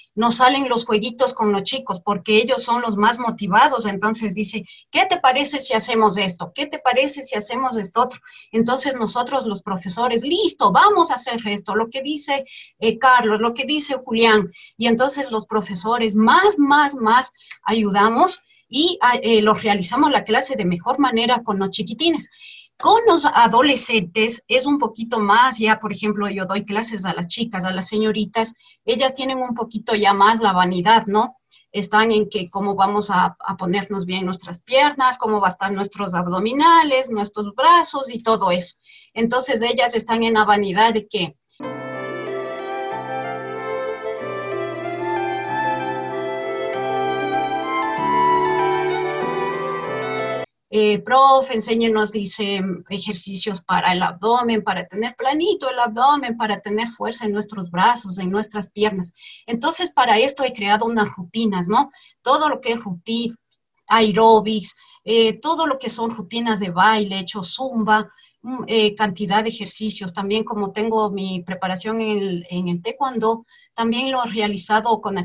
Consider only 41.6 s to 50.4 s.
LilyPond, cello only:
\new Staff \with { instrumentName = "Cello" } { \time 2/4 \key c \major \tempo 4 = 94 a'4 g'4 | a'2 | g'4 f'4 | e'4 g'8 a'8 |
\key d \mixolydian g'4 e'4 | fis'2 | g'4 a'4 | }